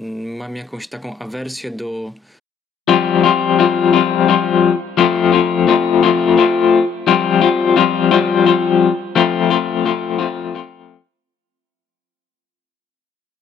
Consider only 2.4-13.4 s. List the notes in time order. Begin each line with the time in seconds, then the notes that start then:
2.88 F3 G3 C4 F4
3.23 F3 G3 C4 F4
3.59 F3 G3 C4 F4
3.93 F3 G3 C4 F4
4.28 F3 G3 C4 F4
4.97 F3 A3 C4 F4
5.32 F3 A3 C4 F4
5.67 F3 A3 C4 F4
6.03 F3 A3 C4 F4
6.37 F3 A3 C4 F4
7.07 F3 G3 C4 F4
7.41 F3 G3 C4 F4
7.76 F3 G3 C4 F4
8.11 F3 G3 C4 F4
8.46 F3 G3 C4 F4
9.15 F3 A3 C4 F4
9.50 F3 A3 C4 F4
9.85 F3 A3 C4 F4
10.18 F3 A3 C4 F4
10.55 F3 A3 C4 F4